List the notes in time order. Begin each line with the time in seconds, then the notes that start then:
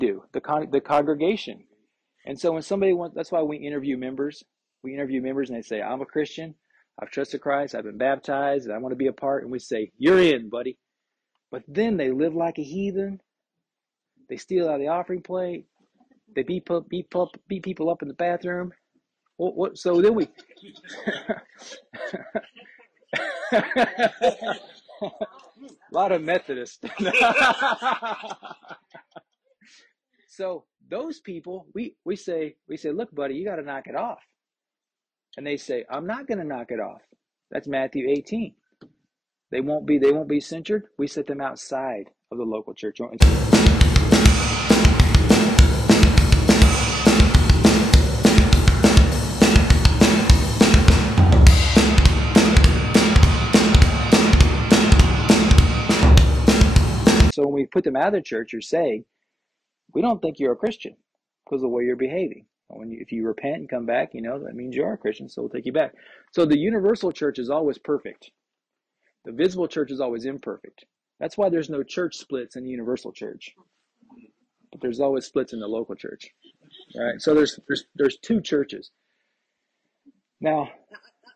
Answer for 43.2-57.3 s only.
43.21 kick, open hi-hat
43.52 snare, open hi-hat
43.67 kick
43.81 kick, open hi-hat
43.96 kick
44.11 snare, open hi-hat
44.25 kick, crash
44.69 snare, open hi-hat
44.85 kick
44.99 kick, open hi-hat
45.15 kick
45.29 snare, open hi-hat
45.58 kick, open hi-hat
45.88 snare, open hi-hat
46.03 kick
46.17 kick, open hi-hat
46.32 kick
46.48 snare, open hi-hat
46.62 kick, crash
47.05 snare, open hi-hat
47.20 kick
47.34 kick, open hi-hat
47.50 kick
47.64 snare, open hi-hat
47.93 kick, open hi-hat
48.24 snare, open hi-hat
48.38 kick
48.53 kick, open hi-hat
48.68 kick
48.83 snare, open hi-hat
48.97 kick
49.12 open hi-hat
49.40 snare, open hi-hat
49.56 kick
49.70 kick, open hi-hat
49.85 kick
50.00 snare, open hi-hat
50.29 kick, open hi-hat
50.60 snare, open hi-hat
50.74 kick
50.88 kick, snare
51.18 mid tom
51.32 floor tom
51.46 kick, crash
51.75 snare, crash
51.98 kick
52.05 kick, crash
52.35 snare, crash
52.57 kick
52.64 kick, crash
52.94 snare, crash
53.16 kick
53.23 kick, crash
53.53 snare, crash
53.75 kick
53.82 kick, crash
54.11 snare, crash
54.33 kick
54.41 kick, crash
54.70 snare, crash
54.92 kick
54.99 kick, crash
55.29 snare, crash
55.51 kick
55.58 kick, crash
55.89 snare
56.03 floor tom
56.17 kick, open hi-hat
56.47 snare, open hi-hat
56.61 kick
56.76 kick, open hi-hat
57.06 snare, open hi-hat
57.20 kick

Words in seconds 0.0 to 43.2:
do the con- the congregation. And so when somebody wants, that's why we interview members. We interview members and they say, "I'm a Christian. I've trusted Christ. I've been baptized. And I want to be a part." And we say, "You're in, buddy." But then they live like a heathen. They steal out of the offering plate. They beat up, beat up, beat people up in the bathroom. What? what so then we. A lot of Methodists. so those people, we, we say, we say, look, buddy, you got to knock it off. And they say, I'm not going to knock it off. That's Matthew 18. They won't be, they won't be censured. We set them outside of the local church. And